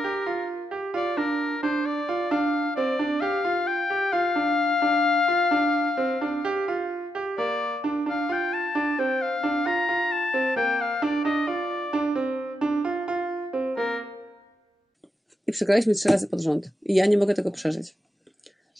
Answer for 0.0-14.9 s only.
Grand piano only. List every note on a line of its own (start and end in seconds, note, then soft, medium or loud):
0.04 0.21 G4 medium
0.26 0.61 F4 medium
0.71 0.89 G4 medium
0.94 1.11 F4 medium
1.17 1.52 D4 medium
1.63 1.97 D4 medium
2.09 2.26 F4 medium
2.31 2.66 D4 medium
2.77 2.94 C4 medium
2.99 3.17 D4 medium
3.22 3.39 G4 medium
3.45 3.79 F4 medium
3.90 4.08 G4 medium
4.13 4.30 F4 medium
4.36 4.71 D4 medium
4.82 5.17 D4 medium
5.28 5.46 F4 medium
5.51 5.86 D4 medium
5.97 6.15 C4 medium
6.21 6.39 D4 medium
6.45 6.62 G4 medium
6.68 7.04 F4 medium
7.15 7.32 G4 medium
7.38 7.73 A#3 medium
7.84 8.01 D4 medium
8.06 8.24 D4 medium
8.29 8.64 F4 medium
8.75 8.93 D4 medium
8.99 9.33 C4 medium
9.43 9.61 D4 medium
9.66 9.84 F4 medium
9.89 10.23 F4 medium
10.34 10.51 C4 medium
10.56 10.91 A#3 medium
11.02 11.20 D4 medium
11.25 11.42 D4 medium
11.47 11.82 F4 medium
11.93 12.11 D4 medium
12.15 12.50 C4 medium
12.61 12.79 D4 medium
12.85 13.02 F4 medium
13.08 13.43 F4 medium
13.53 13.71 C4 medium
13.77 13.99 A#3 medium